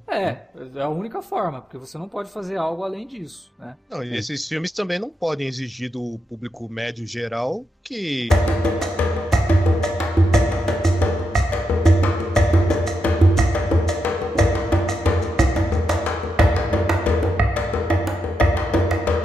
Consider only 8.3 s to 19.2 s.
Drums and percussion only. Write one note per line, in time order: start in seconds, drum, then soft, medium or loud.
8.30 bombo rim medium
8.30 bombo low medium
8.30 cowbell medium
8.30 djembe slap soft
8.30 djembe slap loud
8.30 djembe bass medium
8.30 shekere medium
8.48 bombo rim soft
8.48 djembe slap medium
8.48 djembe tone medium
8.65 bombo rim soft
8.65 cowbell medium
8.65 djembe tone medium
8.65 shekere soft
8.81 bombo rim medium
8.81 djembe slap medium
8.81 shekere soft
8.99 cowbell medium
8.99 djembe slap medium
8.99 djembe bass medium
9.16 djembe tone medium
9.32 bombo rim medium
9.32 bombo low medium
9.32 djembe slap medium
9.32 shekere medium
9.49 cowbell medium
9.49 djembe slap medium
9.49 djembe bass medium
9.66 djembe tone medium
9.66 djembe bass medium
9.83 bombo rim medium
9.83 cowbell medium
9.83 shekere soft
10.00 bombo rim soft
10.00 djembe slap medium
10.17 djembe tone medium
10.17 djembe bass medium
10.34 bombo rim medium
10.34 bombo low medium
10.34 cowbell medium
10.34 djembe slap soft
10.34 djembe tone medium
10.34 djembe bass medium
10.34 shekere medium
10.51 bombo rim soft
10.51 djembe slap medium
10.68 bombo rim soft
10.68 cowbell medium
10.68 djembe slap medium
10.68 djembe tone medium
10.68 shekere soft
10.84 bombo rim medium
10.84 djembe bass medium
10.84 shekere medium
11.01 cowbell soft
11.01 djembe slap medium
11.01 djembe tone medium
11.01 djembe bass medium
11.19 djembe tone medium
11.35 bombo rim medium
11.35 bombo low medium
11.35 shekere medium
11.52 cowbell soft
11.52 djembe slap medium
11.70 djembe tone medium
11.70 djembe bass medium
11.86 bombo rim medium
11.86 cowbell medium
11.86 djembe bass loud
11.86 shekere soft
12.03 bombo rim soft
12.03 djembe slap medium
12.03 djembe tone medium
12.20 djembe tone medium
12.36 bombo rim loud
12.36 bombo low medium
12.36 cowbell medium
12.36 djembe slap soft
12.36 djembe tone medium
12.36 djembe bass medium
12.36 shekere medium
12.53 bombo rim soft
12.53 djembe slap medium
12.53 djembe bass loud
12.70 bombo rim soft
12.70 cowbell medium
12.70 djembe tone medium
12.70 shekere soft
12.87 bombo rim medium
12.87 shekere soft
13.04 cowbell soft
13.04 djembe slap medium
13.04 djembe tone medium
13.04 djembe bass medium
13.21 djembe tone medium
13.21 djembe bass loud
13.37 bombo rim medium
13.37 bombo low medium
13.37 djembe tone medium
13.37 shekere medium
13.55 cowbell soft
13.55 djembe slap medium
13.71 djembe tone medium
13.71 djembe bass medium
13.88 bombo rim medium
13.88 cowbell medium
13.88 shekere medium
14.05 bombo rim soft
14.05 djembe slap medium
14.22 djembe tone medium
14.38 bombo rim medium
14.38 bombo low medium
14.38 cowbell medium
14.38 djembe tone loud
14.38 djembe bass medium
14.38 shekere medium
14.55 bombo rim soft
14.55 djembe slap medium
14.72 bombo rim soft
14.72 cowbell medium
14.72 djembe tone loud
14.72 djembe tone medium
14.89 bombo rim medium
14.89 djembe slap soft
14.89 shekere medium
15.06 bombo rim soft
15.06 cowbell soft
15.06 djembe slap medium
15.06 djembe tone loud
15.06 djembe bass medium
15.22 bombo rim soft
15.22 djembe tone medium
15.22 shekere soft
15.39 bombo rim loud
15.39 bombo low loud
15.39 djembe tone loud
15.39 shekere medium
15.56 cowbell soft
15.56 djembe tone loud
15.56 shekere soft
15.72 djembe tone medium
15.72 djembe bass medium
15.72 shekere soft
15.89 bombo rim medium
15.89 cowbell soft
15.89 djembe slap loud
15.89 shekere soft
16.06 bombo rim soft
16.06 djembe slap medium
16.06 shekere soft
16.23 djembe tone medium
16.39 bombo rim loud
16.39 bombo low loud
16.39 cowbell medium
16.39 djembe slap soft
16.39 djembe slap loud
16.39 djembe bass medium
16.56 bombo rim soft
16.56 djembe slap medium
16.73 bombo rim soft
16.73 cowbell medium
16.73 djembe tone medium
16.89 bombo rim medium
16.89 djembe slap loud
17.06 cowbell soft
17.06 djembe slap medium
17.06 djembe bass medium
17.23 djembe tone medium
17.40 bombo rim loud
17.40 bombo low loud
17.56 cowbell medium
17.56 djembe slap medium
17.74 djembe tone medium
17.90 bombo rim medium
17.90 cowbell medium
17.90 djembe tone loud
18.07 bombo rim soft
18.07 djembe slap medium
18.24 djembe tone medium
18.40 bombo rim loud
18.40 bombo low medium
18.40 cowbell medium
18.40 djembe slap soft
18.40 djembe tone medium
18.40 djembe bass medium
18.57 bombo rim soft
18.57 djembe slap medium
18.74 bombo rim soft
18.74 cowbell medium
18.74 djembe tone medium
18.74 djembe tone loud
18.91 bombo rim medium
18.91 djembe slap medium
19.07 cowbell soft
19.07 djembe slap medium
19.07 djembe bass medium